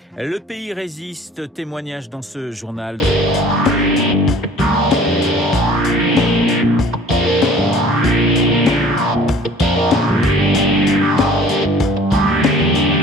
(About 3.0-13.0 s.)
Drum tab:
HH |xxxxxxxx|xxxxxxxx|xxxxxxxx|xxxxxxxx|
SD |--o---o-|--o---o-|--o---o-|--o---o-|
BD |o---oo--|o---oo--|o---oo-o|----oo--|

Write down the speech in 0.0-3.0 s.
le pays résiste. Témoignage dans ce journal